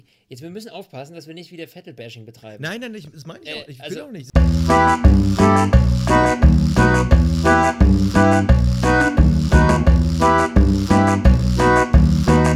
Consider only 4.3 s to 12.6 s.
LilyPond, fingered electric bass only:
\new Staff \with { instrumentName = "Fingered electric bass" } { \clef bass \time 4/4 \key e \minor \tempo 4 = 174 e,2 g,4 g,4 | b,,2 dis,4 b,,4 | e,2 g,4 g,4 | b,,2 dis,4 dis,4 |
e,2 g,4 g,4 | b,,2 dis,4 dis,4 | }